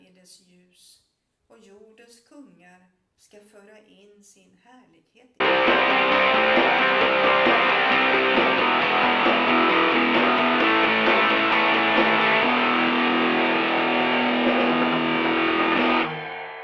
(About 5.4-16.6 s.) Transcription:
5.40 5.59 C2 medium
5.44 5.67 C3 medium
5.44 5.67 G3 medium
5.44 5.69 C4 medium
5.44 kick medium
5.44 ride medium
5.66 6.03 E2 medium
5.66 5.89 C3 medium
5.66 5.90 G3 medium
5.66 5.91 C4 medium
5.66 snare loud
5.66 ride medium
5.90 6.11 C3 medium
5.90 6.12 G3 medium
5.90 6.14 C4 loud
5.90 ride medium
6.11 6.30 G2 loud
6.11 6.34 C3 medium
6.11 6.35 G3 loud
6.11 ride medium
6.15 6.36 C4 loud
6.33 6.52 A2 medium
6.33 6.57 C3 medium
6.33 6.57 G3 medium
6.33 kick medium
6.33 ride medium
6.37 6.58 C4 loud
6.55 6.93 E2 medium
6.55 6.78 C3 medium
6.55 6.79 G3 medium
6.55 snare loud
6.55 ride medium
6.59 6.80 C4 medium
6.78 7.00 C3 medium
6.78 7.01 G3 medium
6.78 7.02 C4 medium
6.78 ride medium
7.01 7.38 A1 medium
7.01 7.22 C3 medium
7.01 7.23 G3 loud
7.01 7.25 C4 loud
7.01 kick loud
7.01 ride loud
7.23 7.46 C3 medium
7.23 7.48 G3 medium
7.23 7.49 C4 medium
7.23 kick medium
7.23 ride medium
7.45 7.83 E2 loud
7.45 7.67 C3 medium
7.45 7.69 G3 medium
7.45 snare loud
7.45 ride loud
7.50 7.70 C4 medium
7.69 7.89 C3 medium
7.69 7.90 G3 medium
7.69 7.91 C4 medium
7.69 ride medium
7.90 8.28 G2 medium
7.90 8.11 C3 medium
7.90 8.12 G3 medium
7.90 8.13 C4 loud
7.90 ride loud
8.12 8.33 C3 medium
8.12 8.34 G3 medium
8.12 8.35 C4 medium
8.12 kick medium
8.12 ride medium
8.34 8.53 D2 medium
8.34 8.57 C3 medium
8.34 8.57 G3 medium
8.34 8.57 C4 medium
8.34 snare loud
8.34 ride medium
8.57 8.77 E1 medium
8.57 8.78 E2 medium
8.57 8.79 B2 medium
8.57 8.81 E3 loud
8.57 kick loud
8.57 ride medium
8.79 9.17 E1 medium
8.79 9.01 E2 loud
8.79 9.02 B2 loud
8.79 9.04 E3 loud
8.79 ride medium
9.02 9.22 E2 medium
9.02 9.24 B2 medium
9.02 9.26 E3 medium
9.02 kick medium
9.02 ride medium
9.23 9.62 G#1 medium
9.23 9.46 E2 medium
9.23 9.46 B2 medium
9.23 9.48 E3 medium
9.23 snare loud
9.23 ride medium
9.47 9.68 E2 medium
9.47 9.69 B2 medium
9.47 9.71 E3 medium
9.47 ride medium
9.68 9.88 B1 medium
9.68 9.91 E2 medium
9.68 9.92 B2 loud
9.68 9.93 E3 loud
9.68 ride medium
9.91 10.11 C#2 medium
9.91 10.15 E2 medium
9.91 10.15 B2 medium
9.91 10.17 E3 medium
9.91 kick medium
9.91 ride medium
10.14 10.52 G#1 medium
10.14 10.37 E2 medium
10.14 10.38 B2 medium
10.14 snare loud
10.14 ride medium
10.18 10.40 E3 medium
10.38 10.60 E2 medium
10.38 10.60 B2 medium
10.38 10.62 E3 medium
10.38 ride medium
10.60 10.98 A1 medium
10.60 10.83 A2 medium
10.60 10.84 E3 medium
10.60 10.85 A3 loud
10.60 kick loud
10.60 ride medium
10.83 11.04 A2 medium
10.83 11.05 E3 medium
10.83 11.06 A3 medium
10.83 kick medium
10.83 ride medium
11.05 11.43 C#2 medium
11.05 11.27 A2 medium
11.05 11.29 E3 medium
11.05 11.29 A3 medium
11.05 snare loud
11.05 ride loud
11.28 11.50 A2 medium
11.28 11.51 E3 medium
11.28 11.52 A3 medium
11.28 ride medium
11.51 11.88 E2 medium
11.51 11.72 A2 medium
11.51 11.72 E3 medium
11.51 11.73 A3 loud
11.51 ride loud
11.73 11.94 A2 medium
11.73 11.95 E3 medium
11.73 11.96 A3 medium
11.73 kick medium
11.73 ride medium
11.95 12.34 D#2 medium
11.95 12.18 A2 medium
11.95 12.19 E3 medium
11.95 12.20 A3 medium
11.95 snare loud
11.95 ride medium
12.19 12.40 A2 medium
12.19 12.41 E3 medium
12.19 12.41 A3 medium
12.19 ride medium
12.41 15.68 E1 medium
12.41 15.76 E2 medium
12.41 15.78 B2 medium
12.41 15.80 E3 loud
12.41 kick loud
12.41 crash medium
12.65 kick medium
12.65 crash soft
12.77 crash soft
12.87 kick medium
12.87 crash soft
12.99 crash soft
13.10 kick medium
13.10 crash soft
13.22 crash soft
13.32 kick medium
13.32 crash soft
13.45 crash soft
13.55 kick medium
13.55 crash soft
13.68 crash soft
13.78 kick medium
13.78 crash soft
13.90 crash medium
14.00 kick medium
14.00 crash medium
14.13 crash medium
14.23 kick medium
14.23 crash medium
14.35 crash soft
14.46 snare medium
14.58 snare medium
14.69 high tom medium
14.81 high tom medium
14.92 high tom medium
15.04 mid tom medium
15.15 mid tom loud
15.25 mid tom loud
15.37 mid tom medium
15.47 mid tom medium
15.59 floor tom loud
15.72 floor tom loud
15.76 15.96 E1 medium
15.76 15.97 E2 medium
15.76 15.98 B2 loud
15.76 kick loud
15.76 snare loud
15.76 crash loud
15.80 15.99 E3 loud

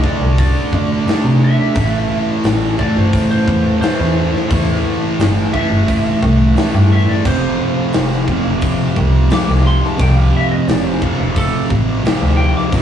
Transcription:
0.03 1.06 D3 medium
0.03 1.09 A3 medium
0.03 1.05 D4 medium
0.03 0.38 D5 medium
0.03 kick medium
0.21 0.53 C2 medium
0.38 1.06 D5 loud
0.38 kick loud
0.38 open hi-hat medium
0.73 1.05 F2 medium
0.73 kick medium
1.07 1.74 D3 medium
1.07 1.77 A3 medium
1.07 1.76 D4 medium
1.07 snare loud
1.07 open hi-hat medium
1.24 1.56 C3 medium
1.44 2.33 E5 loud
1.75 2.08 A1 loud
1.75 2.82 A2 loud
1.75 2.80 E3 medium
1.75 2.78 A3 loud
1.75 kick loud
1.75 open hi-hat medium
2.33 2.77 D5 loud
2.44 2.93 A1 loud
2.44 snare loud
2.44 open hi-hat medium
2.78 3.80 A2 medium
2.78 3.83 E3 medium
2.78 3.84 A3 loud
2.78 2.98 D5 medium
2.78 kick medium
2.96 3.28 G1 medium
2.96 3.30 C5 medium
3.13 kick loud
3.13 open hi-hat medium
3.31 3.80 C5 loud
3.47 3.80 E2 loud
3.47 kick medium
3.81 4.48 A2 medium
3.81 4.50 E3 medium
3.81 4.52 A3 medium
3.81 5.16 C5 loud
3.81 snare loud
3.81 open hi-hat medium
4.00 4.32 E2 medium
4.36 snare soft
4.49 4.83 E2 loud
4.49 5.52 A2 medium
4.49 5.55 E3 loud
4.49 5.53 A3 loud
4.49 kick loud
4.49 open hi-hat medium
5.19 5.52 G1 loud
5.19 snare loud
5.19 open hi-hat medium
5.39 snare soft
5.53 6.54 A2 medium
5.53 6.57 E3 medium
5.53 6.59 A3 medium
5.53 6.87 E5 loud
5.53 kick medium
5.71 6.03 G1 medium
5.88 kick loud
5.88 open hi-hat medium
6.23 6.55 C2 loud
6.23 kick medium
6.56 7.23 A2 medium
6.56 7.27 E3 medium
6.56 10.09 A3 medium
6.56 snare loud
6.56 open hi-hat medium
6.75 7.06 G2 medium
6.93 7.09 E5 loud
7.09 7.26 D5 medium
7.09 snare soft
7.24 7.57 F1 loud
7.24 8.31 F2 medium
7.24 8.27 C3 loud
7.24 8.27 F3 medium
7.24 8.60 C5 loud
7.24 kick loud
7.24 crash medium
7.93 8.42 F1 loud
7.93 snare loud
7.93 open hi-hat medium
8.12 snare soft
8.28 9.29 F2 medium
8.28 9.30 C3 medium
8.28 9.29 F3 medium
8.28 kick medium
8.45 8.77 E1 medium
8.62 kick loud
8.62 open hi-hat medium
8.96 9.29 C2 loud
8.96 kick medium
9.30 9.97 F2 medium
9.30 9.98 C3 medium
9.30 9.99 F3 medium
9.30 9.65 D6 medium
9.30 snare loud
9.30 open hi-hat medium
9.49 9.80 C2 medium
9.67 9.85 C6 loud
9.84 10.01 A5 medium
9.84 snare soft
9.98 10.31 C2 loud
9.98 10.99 F2 medium
9.98 11.00 C3 loud
9.98 11.00 F3 loud
9.98 10.16 G5 medium
9.98 kick loud
9.98 open hi-hat medium
10.16 10.33 F5 medium
10.37 10.52 E5 medium
10.51 10.67 D#5 medium
10.67 10.99 E1 medium
10.67 10.85 D5 loud
10.67 snare loud
10.67 open hi-hat medium
10.85 11.01 C5 loud
11.01 12.02 F2 medium
11.01 12.03 C3 medium
11.01 12.02 F3 medium
11.01 11.35 A4 medium
11.01 kick medium
11.20 11.51 E1 medium
11.36 11.70 A4 loud
11.36 kick loud
11.36 open hi-hat medium
11.70 12.02 A1 loud
11.70 kick medium
12.04 12.70 F2 medium
12.04 12.71 C3 medium
12.04 12.72 F3 medium
12.04 snare loud
12.04 open hi-hat medium
12.22 12.53 D2 medium
12.37 12.54 G5 loud
12.57 12.73 D6 medium
12.57 snare soft
12.72 12.81 E1 loud
12.72 12.81 E2 loud
12.72 12.81 B2 loud
12.72 12.81 E3 loud
12.72 kick loud
12.72 open hi-hat medium

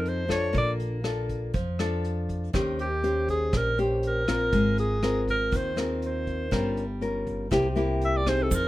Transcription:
0.00 0.51 F2 medium
0.00 0.52 F3 medium
0.00 0.26 C4 medium
0.00 0.26 D#4 medium
0.00 0.26 A4 medium
0.05 0.31 C5 medium
0.05 closed hi-hat soft
0.28 1.00 D4 medium
0.28 1.00 F4 medium
0.28 1.00 A4 medium
0.28 0.54 C#5 medium
0.28 kick soft
0.28 cross-stick medium
0.28 closed hi-hat soft
0.53 1.50 A#1 medium
0.53 1.51 A#3 soft
0.53 kick medium
0.53 closed hi-hat medium
0.58 0.72 D5 medium
0.80 closed hi-hat soft
1.04 1.54 D4 soft
1.04 1.54 F4 medium
1.04 1.54 A4 medium
1.04 cross-stick medium
1.04 closed hi-hat soft
1.29 kick soft
1.29 closed hi-hat soft
1.54 2.50 F2 medium
1.54 2.51 F3 soft
1.54 kick medium
1.54 closed hi-hat medium
1.79 2.50 D4 medium
1.79 2.50 F4 medium
1.79 2.50 A4 medium
1.79 cross-stick medium
1.79 closed hi-hat soft
2.04 closed hi-hat soft
2.29 kick soft
2.29 closed hi-hat soft
2.53 3.49 D#2 medium
2.53 3.51 D#3 medium
2.53 2.86 C#4 medium
2.53 2.86 G4 medium
2.53 2.86 C5 medium
2.53 kick medium
2.53 cross-stick medium
2.53 closed hi-hat medium
2.79 3.26 G4 medium
2.79 closed hi-hat soft
3.03 3.74 C#4 medium
3.03 3.74 G4 soft
3.03 3.74 C5 medium
3.03 closed hi-hat soft
3.28 3.59 G#4 medium
3.28 kick soft
3.28 closed hi-hat soft
3.53 4.49 A#1 medium
3.53 4.50 A#2 medium
3.53 kick medium
3.53 cross-stick medium
3.53 closed hi-hat medium
3.57 3.80 A#4 medium
3.78 4.24 C#4 medium
3.78 4.24 G4 medium
3.78 3.97 G4 soft
3.78 4.24 C5 medium
3.78 closed hi-hat soft
4.03 closed hi-hat soft
4.07 4.79 A#4 medium
4.28 4.98 C4 medium
4.28 4.99 F4 medium
4.28 4.99 A#4 medium
4.28 kick soft
4.28 cross-stick medium
4.28 closed hi-hat soft
4.53 5.48 G#1 medium
4.53 5.50 G#3 medium
4.53 kick medium
4.53 closed hi-hat medium
4.78 5.25 G#4 medium
4.78 closed hi-hat soft
5.02 5.73 C4 medium
5.02 5.73 F4 medium
5.02 5.73 A#4 medium
5.02 cross-stick medium
5.02 closed hi-hat soft
5.28 5.58 A#4 medium
5.28 kick soft
5.28 closed hi-hat soft
5.52 6.48 D#2 medium
5.52 6.49 D#3 medium
5.52 kick medium
5.52 closed hi-hat medium
5.56 5.79 C5 medium
5.76 6.47 C4 medium
5.76 6.48 F4 medium
5.76 5.96 G#4 soft
5.76 6.48 A#4 medium
5.76 cross-stick medium
5.76 closed hi-hat soft
6.02 closed hi-hat soft
6.06 6.79 C5 medium
6.27 kick soft
6.27 closed hi-hat soft
6.51 7.47 G1 medium
6.51 7.49 G3 soft
6.51 6.84 C#4 medium
6.51 6.84 F4 soft
6.51 6.84 A#4 medium
6.51 kick medium
6.51 cross-stick medium
6.51 closed hi-hat medium
6.77 closed hi-hat soft
7.01 7.49 C#4 soft
7.01 7.49 F4 soft
7.01 7.50 A#4 soft
7.01 closed hi-hat soft
7.27 kick soft
7.27 closed hi-hat soft
7.51 8.47 C2 medium
7.51 8.48 C3 medium
7.51 7.66 A#3 medium
7.51 7.66 E4 soft
7.51 7.66 G4 medium
7.51 kick medium
7.51 cross-stick medium
7.51 closed hi-hat medium
7.76 8.22 A#3 medium
7.76 8.22 E4 medium
7.76 8.22 G4 medium
7.76 closed hi-hat soft
8.01 8.18 E5 medium
8.01 closed hi-hat soft
8.17 8.30 D5 medium
8.26 8.68 C4 medium
8.26 8.68 D#4 medium
8.26 8.68 G#4 medium
8.26 8.44 C5 medium
8.26 kick soft
8.26 cross-stick medium
8.26 closed hi-hat soft
8.43 8.57 A4 medium
8.51 8.68 F2 medium
8.51 8.68 F3 medium
8.51 kick medium
8.51 closed hi-hat medium
8.51 shaker medium
8.55 8.68 A#4 medium

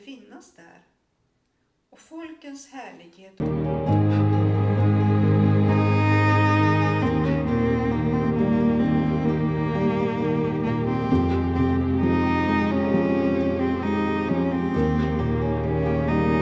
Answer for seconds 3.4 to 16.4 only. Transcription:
3.40 3.84 D#2 soft
3.40 3.84 D#2 medium
3.40 3.84 C#3 soft
3.40 3.42 D#3 soft
3.40 4.77 D#3 medium
3.40 11.07 D#3 medium
3.40 3.86 D#3 soft
3.40 3.89 G3 soft
3.40 3.96 A#3 soft
3.40 3.63 C#4 soft
3.40 3.84 G4 medium
3.40 3.87 G4 soft
3.64 3.96 C#4 soft
3.86 5.67 G#2 medium
3.86 4.77 G#2 soft
3.86 7.00 G#2 medium
3.86 7.00 C4 medium
3.86 4.31 G#4 medium
3.86 7.00 G#4 medium
4.10 5.22 C4 soft
4.33 5.22 D#3 soft
4.33 4.58 F3 medium
4.33 4.99 G#4 soft
4.55 4.80 G3 medium
4.55 5.45 D#4 soft
4.77 5.67 G#2 soft
4.77 6.57 G#3 medium
4.77 5.70 G#3 medium
5.00 5.67 G#4 soft
5.23 6.57 D#3 soft
5.23 5.89 C4 soft
5.46 6.36 D#4 soft
5.68 7.11 G#2 medium
5.68 6.98 G#2 soft
5.68 7.04 D#4 medium
5.68 6.12 G#4 medium
5.90 7.11 C4 soft
6.13 6.79 G#4 soft
6.36 7.25 D#4 soft
6.58 7.01 D#3 soft
6.58 7.02 G#3 soft
6.81 7.11 G#4 soft
7.02 11.07 D#2 medium
7.02 10.61 D#2 soft
7.02 7.46 D#3 medium
7.02 11.07 A#3 soft
7.02 7.26 C4 medium
7.02 16.41 G4 medium
7.24 7.46 C#4 medium
7.24 8.15 D#4 soft
7.47 9.25 A#2 soft
7.47 9.27 D#3 medium
7.47 7.92 C4 medium
7.47 7.92 G4 medium
7.71 8.38 A#3 soft
7.91 8.82 D#3 soft
7.91 8.15 A#3 medium
7.91 8.60 G4 soft
8.13 8.34 C4 medium
8.13 9.05 D#4 soft
8.35 8.81 A#3 medium
8.35 8.82 A#3 soft
8.40 9.73 G3 soft
8.61 9.29 G4 soft
8.79 9.27 C4 medium
8.83 10.20 D#3 soft
8.83 9.50 A#3 soft
9.06 9.96 D#4 soft
9.25 11.20 D#3 medium
9.25 10.63 A#3 medium
9.29 9.74 G4 soft
9.51 10.19 A#3 soft
9.75 11.07 G3 soft
9.75 10.44 G4 soft
9.97 10.87 D#4 soft
10.21 11.09 D#3 soft
10.21 10.65 A#3 soft
10.44 11.11 G4 soft
10.63 11.10 A#2 soft
10.63 10.85 A#3 medium
10.63 11.20 A#3 soft
10.88 11.52 C4 medium
10.88 11.20 D#4 soft
11.11 12.93 F2 medium
11.11 14.71 F2 medium
11.11 14.71 F2 soft
11.11 14.71 F3 soft
11.11 14.71 G#3 soft
11.11 11.56 G4 medium
11.34 12.48 G#3 soft
11.55 13.36 C3 soft
11.55 11.75 C4 medium
11.55 12.25 G4 soft
11.80 12.71 C4 soft
12.01 12.92 F3 soft
12.01 13.84 F3 soft
12.01 12.72 D#4 medium
12.26 12.94 G4 soft
12.48 13.83 G#3 soft
12.48 13.16 G#3 soft
12.71 13.62 C#4 medium
12.94 14.84 F2 medium
12.94 14.29 F3 soft
12.94 13.40 G4 soft
13.17 14.28 G#3 soft
13.40 14.07 G4 soft
13.61 13.84 C4 medium
13.61 14.51 C4 soft
13.83 14.74 F3 soft
13.83 14.72 G#3 soft
13.83 14.30 D#4 medium
14.07 14.74 G4 soft
14.28 14.74 F3 soft
14.28 14.84 G#3 soft
14.28 14.53 C#4 medium
14.52 15.21 C4 medium
14.52 14.84 C4 soft
14.74 16.41 D#2 medium
14.74 16.41 D#2 soft
14.74 16.41 C#3 soft
14.74 16.41 D#3 medium
14.74 16.41 D#3 soft
14.74 15.18 G4 medium
14.96 15.62 A#3 soft
15.19 16.41 A#2 soft
15.19 15.66 A#3 medium
15.19 15.85 G4 soft
15.42 16.30 C#4 soft
15.63 16.41 D#3 soft
15.63 16.06 A#3 soft
15.63 16.10 C#4 medium
15.86 16.41 G4 soft
16.08 16.41 G3 soft
16.08 16.41 A#3 soft
16.08 16.41 D#4 medium
16.31 16.41 C#4 soft

